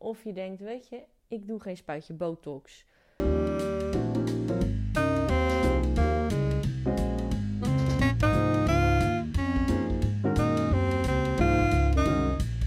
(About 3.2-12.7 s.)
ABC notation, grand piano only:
X:1
M:4/4
L:1/8
Q:"Swing" 1/4=177
K:Eblyd
V:1 name="Grand piano"
[F,B,_DEG]2 z2 [=E,A,C=D_G] [F,B,_D_E=G]2 [_G,CFB_d] | [K:Abmix] z6 [F,B,EAc]2- | [F,B,EAc] z4 [A,DGce]3 | z6 [F,B,EAc]2- |
[F,B,EAc] z4 z [F,B,EAc]2 | z [E,A,DGB]3 z4 | [F,B,EAc] z3 [E,A,DGB] z3 |]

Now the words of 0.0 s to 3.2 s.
of je denkt, weet je, ik doe geen spuitje botox,